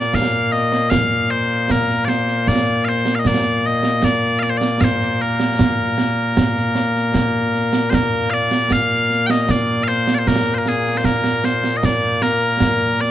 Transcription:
0.00 13.10 A#2 medium
0.00 13.10 A#3 medium
0.00 0.15 D5 loud
0.13 0.52 F5 loud
0.13 concert bass drum medium
0.13 snare loud
0.52 0.90 D#5 loud
0.52 snare soft
0.72 snare medium
0.90 1.30 F5 loud
0.90 concert bass drum medium
0.90 snare loud
1.30 1.71 C5 loud
1.70 2.05 A#4 medium
1.70 concert bass drum medium
1.70 snare loud
1.89 snare soft
2.05 2.48 C5 medium
2.05 2.08 D5 medium
2.05 snare medium
2.27 snare soft
2.47 2.85 D5 medium
2.47 concert bass drum medium
2.47 snare medium
2.85 3.15 C5 medium
2.85 2.88 F5 medium
2.85 snare soft
3.06 snare medium
3.15 3.19 F5 medium
3.19 3.27 D#5 medium
3.25 3.66 D5 loud
3.25 concert bass drum medium
3.25 snare medium
3.63 4.04 D#5 medium
3.63 snare soft
3.83 snare medium
4.03 4.39 D5 loud
4.03 concert bass drum soft
4.03 snare loud
4.39 4.50 D5 medium
4.39 4.43 F5 medium
4.39 snare soft
4.50 4.57 C5 medium
4.57 4.81 D5 medium
4.57 snare medium
4.81 5.22 C5 medium
4.81 4.84 F5 medium
4.81 concert bass drum medium
4.81 snare loud
5.01 snare soft
5.22 7.90 A#4 medium
5.40 snare medium
5.59 concert bass drum medium
5.59 snare loud
5.98 snare medium
6.37 concert bass drum medium
6.37 snare loud
6.56 snare soft
6.75 snare medium
6.95 snare soft
7.14 concert bass drum medium
7.14 snare medium
7.54 snare soft
7.73 snare medium
7.90 7.95 C5 medium
7.90 concert bass drum medium
7.90 snare loud
7.95 8.30 A#4 medium
8.30 8.72 D5 loud
8.30 8.34 F5 loud
8.30 snare soft
8.51 snare medium
8.71 9.27 F5 loud
8.71 concert bass drum medium
8.71 snare loud
9.10 snare soft
9.27 9.41 D#5 loud
9.27 9.30 G5 loud
9.27 snare medium
9.41 9.51 D#5 medium
9.49 9.83 D5 loud
9.49 concert bass drum medium
9.49 snare medium
9.83 9.88 F5 loud
9.88 10.14 C5 loud
9.88 snare soft
10.08 snare medium
10.14 10.19 D5 medium
10.19 10.28 C5 medium
10.27 10.55 A#4 loud
10.27 concert bass drum medium
10.27 snare loud
10.47 snare soft
10.55 10.68 A#4 medium
10.55 10.58 C5 medium
10.66 10.97 G#4 medium
10.66 snare medium
10.86 snare soft
10.97 11.05 C5 medium
11.04 11.45 A#4 medium
11.04 concert bass drum medium
11.04 snare loud
11.24 snare medium
11.44 11.77 C5 medium
11.44 snare medium
11.64 snare medium
11.77 11.85 D#5 medium
11.83 12.22 D5 loud
11.83 concert bass drum medium
11.83 snare medium
12.22 13.01 A#4 loud
12.22 snare medium
12.60 concert bass drum medium
12.60 snare loud
13.00 13.10 D5 loud
13.00 snare soft

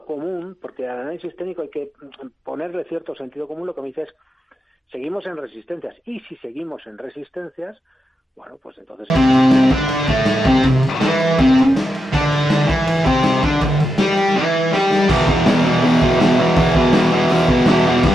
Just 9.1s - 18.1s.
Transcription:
9.15 9.71 C3 medium
9.15 9.71 C4 loud
9.15 kick loud
9.15 ride medium
9.33 ride medium
9.51 snare loud
9.51 ride medium
9.70 10.07 D3 medium
9.70 10.09 D4 loud
9.70 kick loud
9.70 ride medium
9.89 ride medium
10.07 10.45 A2 medium
10.07 10.46 A3 medium
10.07 kick loud
10.07 ride medium
10.25 snare loud
10.25 ride medium
10.45 10.63 C3 medium
10.45 10.65 C4 medium
10.45 kick loud
10.45 ride medium
10.63 10.79 C3 medium
10.63 kick medium
10.63 ride medium
10.83 ride medium
11.00 11.38 E3 medium
11.00 11.39 E4 medium
11.00 snare loud
11.00 ride medium
11.20 ride medium
11.39 11.58 C3 medium
11.39 11.58 C4 loud
11.39 kick loud
11.39 ride medium
11.59 ride medium
11.76 snare loud
11.76 ride medium
11.95 ride medium
12.13 12.67 D3 medium
12.13 12.69 D4 loud
12.13 kick loud
12.13 ride medium
12.32 ride medium
12.50 snare loud
12.50 ride medium
12.68 13.05 E3 medium
12.68 13.06 E4 medium
12.68 kick loud
12.68 ride medium
12.87 ride medium
13.05 13.42 C3 medium
13.05 13.43 C4 loud
13.05 kick loud
13.05 ride medium
13.23 snare loud
13.23 ride medium
13.43 13.61 D3 medium
13.43 13.62 D4 loud
13.43 kick loud
13.43 ride medium
13.61 13.77 D3 medium
13.61 kick medium
13.61 ride medium
13.80 ride medium
13.98 14.35 G3 medium
13.98 14.36 G4 loud
13.98 snare loud
13.98 ride medium
14.17 ride medium
14.36 14.72 E3 loud
14.36 14.73 E4 medium
14.71 15.09 G3 medium
14.71 15.09 G4 loud
14.71 snare medium
14.91 snare medium
15.08 15.27 E2 loud
15.08 15.27 B2 loud
15.08 15.28 E3 loud
15.08 kick loud
15.08 crash loud
15.27 15.45 E2 loud
15.27 15.45 B2 medium
15.27 15.47 E3 medium
15.27 kick medium
15.45 15.64 E2 medium
15.45 15.64 B2 medium
15.45 15.66 E3 medium
15.45 snare loud
15.45 open hi-hat medium
15.56 snare soft
15.64 15.81 E2 medium
15.64 15.83 B2 medium
15.64 15.84 E3 loud
15.83 16.00 E2 loud
15.83 16.02 B2 loud
15.83 16.03 E3 loud
15.83 open hi-hat medium
16.01 16.18 E2 medium
16.01 16.20 B2 medium
16.01 16.20 E3 loud
16.01 kick medium
16.19 16.37 E2 medium
16.19 16.38 B2 medium
16.19 16.39 E3 medium
16.19 snare loud
16.19 open hi-hat medium
16.38 16.55 E2 medium
16.38 16.56 B2 medium
16.38 16.57 E3 loud
16.56 16.75 E2 loud
16.56 16.75 B2 medium
16.56 16.76 E3 loud
16.56 kick loud
16.56 open hi-hat medium
16.75 16.93 E2 medium
16.75 16.94 B2 medium
16.75 16.95 E3 loud
16.75 kick medium
16.93 17.10 E2 medium
16.93 17.11 B2 medium
16.93 17.13 E3 loud
16.93 snare loud
16.93 open hi-hat medium
17.02 snare soft
17.12 17.30 E2 medium
17.12 17.31 B2 medium
17.12 17.31 E3 loud
17.29 17.48 E2 loud
17.29 17.49 B2 loud
17.29 17.49 E3 loud
17.29 open hi-hat medium
17.48 17.66 E2 medium
17.48 17.67 B2 medium
17.48 17.68 E3 loud
17.48 kick medium
17.66 17.85 E2 medium
17.66 17.86 B2 medium
17.66 17.87 E3 loud
17.66 snare loud
17.66 open hi-hat medium
17.86 18.03 E2 medium
17.86 18.04 B2 medium
17.86 18.04 E3 loud
18.03 18.14 G2 loud
18.03 18.14 D3 loud
18.03 18.14 G3 loud
18.03 kick loud
18.03 crash loud

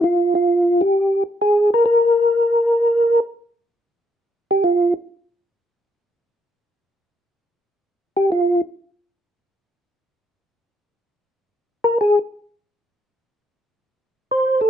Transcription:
0.01 0.04 E4 medium
0.01 0.34 F4 medium
0.35 0.82 F4 medium
0.81 1.23 G4 medium
1.42 1.70 G#4 medium
1.74 1.84 A#4 medium
1.86 3.20 A#4 medium
4.51 4.64 G4 medium
4.64 4.94 F4 medium
8.17 8.30 G4 loud
8.32 8.61 F4 medium
11.84 11.98 A#4 loud
12.01 12.19 G#4 medium
14.31 14.61 C5 medium
14.61 14.70 A4 loud

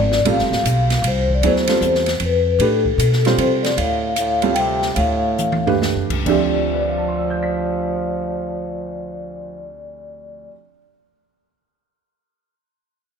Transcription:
0.00 0.24 G#1 medium
0.00 0.17 F3 medium
0.00 0.17 B3 soft
0.00 0.18 E4 soft
0.00 0.17 G4 medium
0.00 0.27 D5 medium
0.12 snare soft
0.25 0.38 A1 medium
0.25 1.34 G3 medium
0.25 1.34 C4 medium
0.25 1.34 F4 medium
0.25 1.34 A4 medium
0.25 1.07 F5 medium
0.25 ride medium
0.38 0.50 F1 medium
0.38 snare soft
0.51 0.63 D1 medium
0.51 snare soft
0.63 1.02 B1 medium
0.63 hi-hat pedal medium
0.63 ride medium
0.90 snare soft
0.90 ride soft
1.02 1.40 C2 medium
1.02 ride medium
1.08 1.29 C5 medium
1.29 kick medium
1.35 1.44 D5 medium
1.42 1.80 D2 medium
1.42 1.65 F#3 medium
1.42 1.66 B3 medium
1.42 1.66 E4 medium
1.42 1.66 G#4 medium
1.42 ride medium
1.46 1.70 C5 medium
1.56 snare soft
1.67 2.02 G3 medium
1.67 2.02 C4 medium
1.67 2.02 F4 medium
1.67 2.02 A4 medium
1.67 snare soft
1.67 ride medium
1.72 2.06 C5 medium
1.81 2.19 E2 medium
1.81 hi-hat pedal medium
1.95 snare soft
2.06 snare soft
2.06 ride soft
2.20 2.58 F2 medium
2.20 ride medium
2.25 2.63 B4 medium
2.59 2.97 A2 medium
2.59 2.83 A3 medium
2.59 2.82 D4 medium
2.59 2.83 G4 medium
2.59 3.60 A4 medium
2.59 2.83 B4 medium
2.59 ride medium
2.85 kick medium
2.98 3.36 B2 medium
2.98 hi-hat pedal medium
2.98 ride medium
3.12 snare soft
3.25 3.75 G3 medium
3.25 3.75 C4 medium
3.25 3.75 F4 medium
3.25 3.75 C5 medium
3.25 snare soft
3.25 ride soft
3.38 3.51 F2 medium
3.38 3.75 C3 medium
3.38 3.51 C5 medium
3.38 ride medium
3.63 3.70 F2 medium
3.63 3.69 D5 medium
3.63 snare soft
3.63 ride soft
3.77 4.92 D2 medium
3.77 4.13 A2 medium
3.77 4.13 F5 medium
3.77 ride medium
4.16 4.53 A2 medium
4.16 4.52 F5 medium
4.16 hi-hat pedal medium
4.16 ride medium
4.42 4.93 G3 medium
4.42 4.93 C4 medium
4.42 4.93 F4 medium
4.42 4.94 A4 medium
4.42 ride soft
4.54 4.93 C3 medium
4.54 4.92 G5 medium
4.54 ride medium
4.82 snare soft
4.95 5.91 D2 medium
4.95 5.76 A2 medium
4.95 5.76 F5 medium
4.95 ride medium
5.38 hi-hat pedal medium
5.38 high tom soft
5.52 high tom medium
5.66 6.23 A3 medium
5.66 6.23 D4 medium
5.66 6.23 G4 medium
5.66 6.23 B4 medium
5.66 floor tom medium
5.82 snare medium
5.96 6.09 F2 medium
6.10 6.24 C#2 medium
6.10 kick medium
6.10 crash medium
6.25 10.51 D2 medium
6.25 10.47 D2 medium
6.25 10.51 D3 medium
6.25 9.76 F3 medium
6.25 10.52 F3 medium
6.25 10.52 C4 medium
6.25 10.47 D5 medium
6.25 10.52 E5 medium
6.25 kick medium
6.25 crash medium
6.29 10.53 G4 medium
6.73 10.47 B4 soft
6.81 10.51 D5 soft
6.89 10.55 F5 soft
6.98 10.60 A5 soft
7.08 10.65 C6 soft
7.18 10.70 E6 soft
7.30 10.76 G6 soft
7.43 10.82 B6 soft

